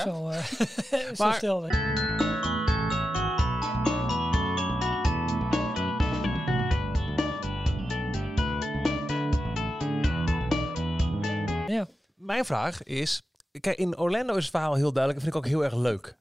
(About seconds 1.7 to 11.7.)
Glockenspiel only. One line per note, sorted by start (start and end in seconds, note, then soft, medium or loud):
1.73 1.97 G#6 medium
1.97 2.19 F#6 medium
2.19 2.42 E6 medium
2.43 2.54 C#6 loud
2.68 2.92 G#6 medium
2.90 3.15 E6 medium
3.15 3.37 C#6 medium
3.38 3.63 B5 medium
3.62 3.87 A5 medium
3.85 4.10 D6 medium
4.09 4.32 B5 medium
4.33 4.55 C#6 medium
4.57 4.79 D6 medium
4.81 5.06 B5 medium
5.05 6.20 A5 medium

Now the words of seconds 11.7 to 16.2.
Ja. Mijn vraag is... Kijk, in Orlando is het verhaal heel duidelijk. Dat vind ik ook heel erg leuk.